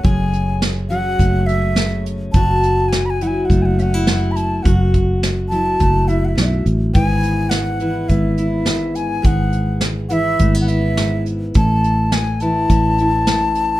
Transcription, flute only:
0.05 G#5
0.89 F#5
1.46 E5
2.32 A5
2.89 G#5
3.06 B5
3.10 G#5
3.23 F#5
3.27 G#5
3.45 F#5
3.62 F#5 G#5
3.79 E5 F#5
4.32 B5
4.36 A5
4.63 F#5
5.49 A5
6.08 E5
6.25 E5 F#5
6.42 D5 E5
6.94 G#5
7.50 F#5
8.09 E5
8.96 G#5
9.26 F#5
10.09 E5 F#5
10.61 F#5
10.68 E5
11.57 A5
12.13 G#5
12.41 A5

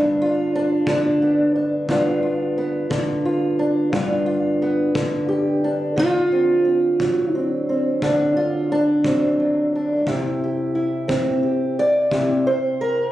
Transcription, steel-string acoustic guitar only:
Already playing: G2 D3 B3 D4 F4
0.22 F4
0.55 D4
0.87 D3 D4
1.22 B3
1.56 D4
1.89 G2 B3 D4 F4
2.23 F4
2.58 B3
2.90 D3
3.25 F4
3.59 D4
3.92 G2 B3 D4 F4
4.26 F4
4.62 B3
4.95 D3
5.29 G4
5.64 D4
5.96 D3 F4
6.32 C4
6.65 C4
7.00 F#3
7.32 C4 D4
7.69 C4
8.03 D3 D4
8.37 F4
8.72 D4
9.05 F#3 C4
9.40 F#3
9.75 D4
10.07 C3 E4 G4
10.44 G4
10.75 E4
11.08 C4
11.43 G4
11.79 D5
12.11 C3 E4 G4
12.47 C5
12.81 A#4

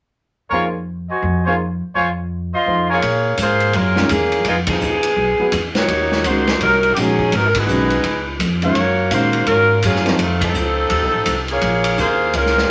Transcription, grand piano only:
0.52 A#3 D#4 G#4 C5
1.47 A#3 D#4 G#4 C5
2.67 D#4 F4 A4 C5
3.97 D#3 G#3 C#4 F4
5.40 F#3 B3 E4 G#4
6.25 D#3 G#3 C#4 F#4
6.96 D#3 G#3 C#4 F#4
7.69 D#3 G#3 C#4 F#4
8.62 D#3 G#3 C#4 F4
9.11 D#3 G#3 C#4 F5
10.05 F3 A3 C4 D#4

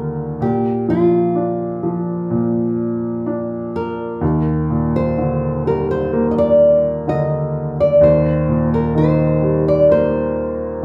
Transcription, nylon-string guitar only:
Already playing: A#4
0.42 G4
0.90 F4
3.76 A#4
4.96 C5
5.67 A#4
5.91 C5
6.31 D#5
6.38 D5
7.09 D#5
7.80 D5
8.03 C5
8.74 A#4
8.98 C5
9.68 D5
9.92 C5

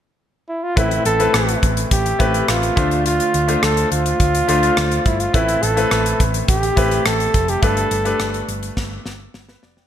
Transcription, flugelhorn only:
0.49 E4
0.63 F4
0.78 E4
1.06 A4
1.92 G4
2.49 F4
3.06 F4
3.63 A4
3.92 F4
5.06 E4
5.20 F4
5.34 E4
5.63 A4
6.49 G4
7.06 A4
7.50 G4
7.63 A4

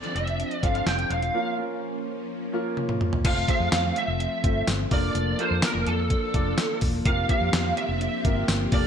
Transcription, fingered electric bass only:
0.15 F1
0.63 G1
0.86 F1
1.10 E1
3.25 F1
3.60 F2
3.72 F2
4.08 F1
4.44 G1
4.67 G1
4.91 F1
5.15 F1
5.51 F2
5.75 F1
5.86 F2
6.34 F1
6.82 E1
7.05 F1
7.41 F2
7.53 F2
7.89 F1
8.25 G1
8.48 G1
8.72 F1

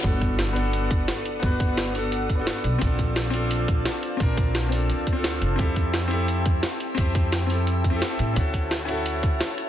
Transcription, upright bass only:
0.04 G1
1.43 G1
2.64 B1
2.82 A#1
4.20 A#1
4.90 D2
5.42 F1
5.59 F2
6.98 F2
8.19 A2
8.36 D2

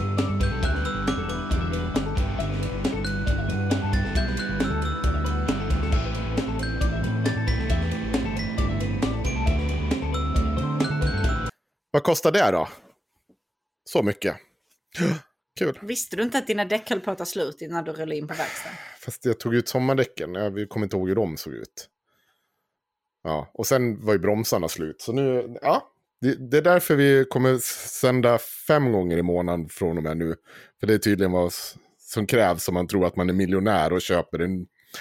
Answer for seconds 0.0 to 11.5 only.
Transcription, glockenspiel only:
Already playing: E6
0.43 G6
0.65 F#6
0.86 E6
1.08 D6
1.30 D6
3.05 F#6
3.94 A6
4.17 G6
4.39 F#6
4.64 E6
4.85 E6
6.63 G6
7.25 A6
7.48 B6
8.39 B6
9.26 D7
10.14 E6
10.84 F#6
11.07 G6
11.18 F#6
11.29 E6

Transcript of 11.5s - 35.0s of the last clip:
Vad kostar det då? Så mycket. Kul. Visste du inte att dina däck höll på att ta slut innan du rullade in på verkstaden? Fast jag tog ut sommardäcken. Jag kommer inte ihåg hur de såg ut. Ja, och sen var ju bromsarna slut. Så nu, ja. Det, det är därför vi kommer sända fem gånger i månaden från och med nu. För det är tydligen vad som krävs om man tror att man är miljonär och köper en